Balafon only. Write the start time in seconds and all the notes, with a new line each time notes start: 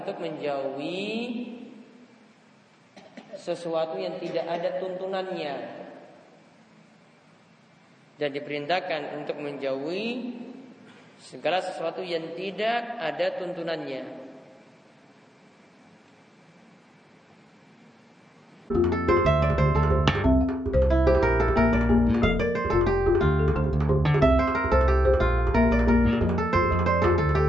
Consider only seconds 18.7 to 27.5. Already playing: A#3
18.75 F4
19.08 F4
19.58 D3 G4
19.92 D3
20.24 C4 E5
20.41 F5
20.74 C5
21.07 C5
21.40 F5
21.56 A#3 E5
21.89 A#3
22.22 F3 A4
22.39 A#4
22.73 F4
23.06 F4
23.39 A4
23.56 D3 G4
23.89 D3
24.21 C4 E5
24.38 F5
24.71 C5
25.05 C5
25.38 F5
25.55 A#3 E5
25.88 A#3
26.21 F3
26.38 A4
26.54 F4
26.70 F3
26.87 D5
27.04 F4
27.37 A4